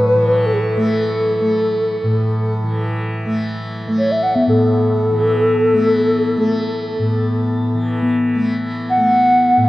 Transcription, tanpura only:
Already playing: A2 E3 A3
0.15 E3
0.77 A3
1.40 A3
2.03 A2
2.64 E3
3.26 A3
3.88 A3
4.47 A2
5.10 E3
5.73 A3
6.37 A3
6.99 A2
7.74 E3
8.35 A3
8.97 A3
9.57 A2

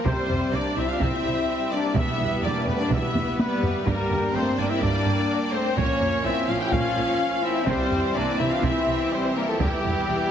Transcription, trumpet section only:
0.05 C5
0.53 D5
0.77 E5
0.90 F5
1.01 E5
1.72 D5
1.96 E5
2.44 D5
2.68 B4
2.80 D5
2.91 E5
3.39 B4
3.86 A#4
4.34 C5
4.57 D5
4.69 E5
4.80 D5
5.52 C5
5.76 C#5
6.24 E5
6.47 F5
6.60 G5
6.71 F5
7.44 E5
7.68 C5
8.15 D5
8.39 E5
8.50 F5
8.62 E5
9.11 C5
9.35 A#4
9.47 A4
9.59 G4

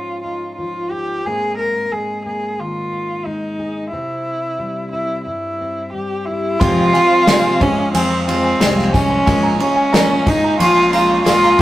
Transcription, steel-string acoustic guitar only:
Already playing: G#2 F3 C#4 D#4 G#4
0.24 D#4
0.59 F3
0.92 F4
1.25 G#2 G#3 A#3 C4
1.92 G#3
2.26 A#3
2.58 D#3
2.92 C4
3.26 G#3
3.59 G#4
3.93 C3 C4
4.59 G3
4.93 C4
5.26 G2
5.61 C4
5.93 G3
6.28 G4

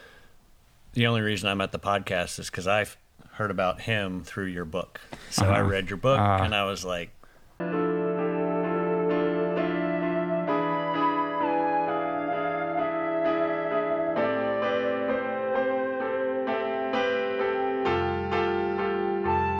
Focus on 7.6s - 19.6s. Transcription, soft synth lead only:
Already playing: B4
7.73 A4
9.57 E5
10.49 B5
11.42 G#5
11.88 F5
12.80 E5
14.18 D5
15.11 C5
19.27 A5

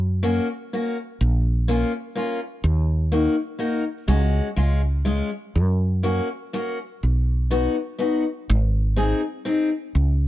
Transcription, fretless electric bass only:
Already playing: F#2
1.21 A#1
2.64 D#2
4.08 C#2
4.57 C#2
5.55 F#2
7.03 B1
8.50 G#1
9.95 C#2

